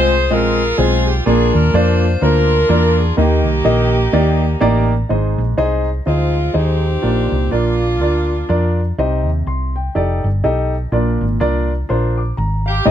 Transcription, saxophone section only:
0.00 0.31 F4 medium
0.00 0.76 G#4 medium
0.00 0.28 C5 loud
0.31 1.23 F4 medium
0.31 0.79 A#4 loud
0.78 1.06 G#4 loud
1.07 1.27 G4 medium
1.26 2.18 D4 medium
1.26 1.74 F4 medium
1.26 1.52 G#4 medium
1.54 1.74 A#4 loud
1.75 2.22 F4 medium
1.75 2.22 C5 loud
2.23 3.15 D4 medium
2.23 3.14 F4 medium
2.23 2.98 A#4 loud
2.98 3.18 G#4 medium
3.18 4.86 A#3 medium
3.18 4.87 D#4 medium
3.18 4.87 G4 medium
6.07 7.00 G#3 medium
6.07 6.54 C4 medium
6.07 6.52 F4 medium
6.55 7.49 C4 medium
6.55 7.49 D#4 medium
6.55 7.52 G4 medium
7.53 8.74 A#3 medium
7.53 8.74 D4 medium
7.53 8.78 F4 medium
12.68 12.86 G4 medium
12.87 12.91 C4 medium
12.87 12.91 D#4 medium
12.87 12.91 G#4 loud

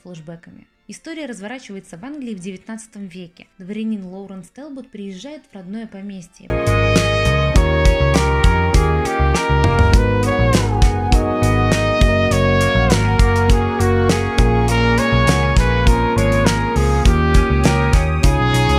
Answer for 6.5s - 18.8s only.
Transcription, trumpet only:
6.50 7.58 D#5 loud
7.57 8.18 C#5 loud
8.16 8.75 A#4 loud
8.76 9.08 G#4 medium
9.06 9.37 G4 medium
9.36 9.98 A#4 medium
9.96 10.24 B4 medium
10.26 10.80 C#5 medium
11.15 12.34 D#5 loud
12.32 12.95 C#5 loud
12.93 13.53 A#4 loud
13.52 13.82 G#4 medium
13.81 14.12 F#4 medium
14.10 14.69 G#4 loud
14.70 15.00 A#4 loud
14.99 15.58 C#5 loud
15.58 15.89 B4 loud
15.87 16.18 A#4 medium
16.17 16.47 C#5 medium
16.45 16.78 A#4 loud
16.77 17.05 G#4 medium
17.06 17.67 G4 medium
17.66 17.95 A#4 medium
18.25 18.79 G#4 loud

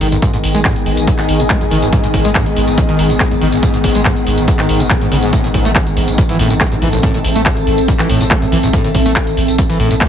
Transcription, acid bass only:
0.01 0.07 D#3 medium
0.12 0.18 G#1 loud
0.22 0.31 G#2 medium
0.33 0.37 G#2 loud
0.55 0.60 G#3 loud
0.65 0.74 G#2 loud
1.07 1.11 F#2 medium
1.19 1.41 D#3 loud
1.40 1.43 G#2 medium
1.50 1.56 G#3 medium
1.61 1.64 F#2 medium
1.71 1.77 D#3 medium
1.82 1.88 G#1 loud
1.93 2.02 G#2 medium
2.04 2.07 G#2 loud
2.25 2.31 G#3 loud
2.35 2.44 G#2 loud
2.78 2.81 F#2 medium
2.89 3.12 D#3 loud
3.10 3.13 G#2 medium
3.20 3.26 G#3 medium
3.31 3.35 F#2 medium
3.42 3.48 D#3 medium
3.53 3.58 G#1 loud
3.63 3.72 G#2 medium
3.74 3.77 G#2 loud
3.95 4.01 G#3 loud
4.05 4.14 G#2 loud
4.48 4.52 F#2 medium
4.59 4.82 D#3 loud
4.80 4.84 G#2 medium
4.90 4.94 G#2 medium
5.01 5.07 G#2 medium
5.12 5.18 C#3 loud
5.23 5.31 G#2 medium
5.33 5.42 A2 medium
5.44 5.47 A2 loud
5.65 5.71 A3 loud
6.18 6.22 G2 medium
6.29 6.38 E3 loud
6.39 6.49 A2 loud
6.50 6.54 A2 medium
6.61 6.67 A3 medium
6.72 6.75 G2 medium
6.82 6.88 E3 medium
6.93 6.99 A1 loud
7.03 7.12 A2 medium
7.14 7.18 A2 loud
7.36 7.41 A3 loud
7.88 7.92 G2 medium
7.99 8.08 E3 loud
8.10 8.19 A2 loud
8.21 8.24 A2 medium
8.31 8.37 A3 medium
8.42 8.45 G2 medium
8.52 8.58 E3 medium
8.63 8.69 A1 loud
8.73 8.83 A2 medium
8.84 8.88 A2 loud
9.06 9.11 A3 loud
9.58 9.62 G2 medium
9.70 9.78 E3 loud
9.80 9.89 A2 loud
9.91 9.94 A2 medium
10.01 10.07 A3 medium

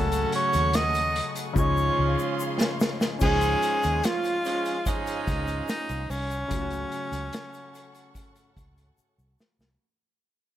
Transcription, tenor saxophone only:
0.00 0.35 A4 loud
0.35 0.77 C#5 loud
0.76 1.30 D#5 loud
1.59 2.36 C#5 loud
3.23 4.07 G#4 loud
4.05 4.89 F4 loud
4.88 5.69 D#4 loud
5.70 6.12 D#4 loud
6.11 8.98 C#4 loud

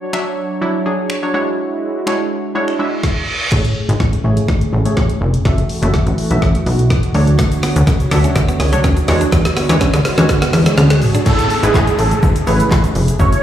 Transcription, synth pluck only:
0.13 0.50 F#3 medium
0.13 0.50 D4 medium
0.13 0.50 E5 loud
0.61 0.80 F#3 medium
0.61 0.80 D4 medium
0.61 0.80 E4 loud
0.85 1.13 F#3 medium
0.85 1.13 D4 medium
0.85 1.13 G#4 medium
1.23 1.34 F#3 medium
1.23 1.33 D4 medium
1.23 1.33 C#5 medium
1.34 1.93 G#3 medium
1.34 1.93 D4 medium
1.34 1.93 E4 medium
1.34 1.93 F#4 medium
1.34 1.93 C#5 loud
2.06 2.43 G#3 medium
2.06 2.43 D4 medium
2.06 2.43 E4 medium
2.06 2.43 F#4 medium
2.06 2.44 C#5 loud
2.55 2.73 G#3 medium
2.55 2.73 D4 medium
2.55 2.73 E4 medium
2.55 2.74 F#4 medium
2.55 2.74 C#5 loud
2.79 3.03 G#3 medium
2.79 3.03 D4 medium
2.79 3.03 E4 medium
2.79 3.04 F#4 medium
2.79 3.04 E5 medium
3.52 4.06 A3 medium
3.52 4.06 G#4 medium
3.52 4.06 C#5 medium
4.24 4.70 A3 medium
4.24 4.70 G#4 medium
4.24 4.70 C#5 loud
4.85 5.30 A3 medium
4.85 5.30 G#4 medium
4.85 5.31 C#5 loud
5.45 5.72 A3 medium
5.45 5.73 F#4 medium
5.45 5.73 E5 medium
5.82 6.18 A3 medium
5.82 6.18 F#4 medium
5.82 6.18 E5 medium
6.30 7.03 A3 medium
6.30 7.03 F#4 medium
6.30 7.03 E5 medium
7.14 7.92 F#3 medium
7.14 7.92 D4 medium
7.14 7.93 C#5 loud
8.11 8.57 F#3 medium
8.11 8.57 D4 medium
8.11 8.57 E5 loud
8.72 9.08 F#3 medium
8.72 9.07 D4 medium
8.72 9.07 C#5 loud
9.08 9.56 G#3 medium
9.08 9.57 D4 medium
9.08 9.57 F#4 medium
9.08 9.57 C#5 loud
9.69 10.05 G#3 medium
9.69 10.05 D4 medium
9.69 10.05 F#4 medium
9.69 10.05 C#5 medium
10.17 10.90 G#3 medium
10.17 10.90 D4 medium
10.17 10.90 F#4 medium
10.17 10.90 C#5 loud
11.26 11.53 A3 medium
11.26 11.53 E4 medium
11.26 11.53 G#4 medium
11.26 11.53 C#5 medium
11.63 12.25 A3 medium
11.63 12.25 E4 medium
11.63 12.26 G#4 medium
11.63 12.26 B4 medium
12.47 13.01 A3 medium
12.47 13.01 E4 medium
12.47 13.01 G#4 medium
12.47 13.01 C#5 medium
13.19 13.43 A3 medium
13.19 13.43 E4 medium
13.19 13.43 F#4 medium
13.19 13.43 C#5 medium

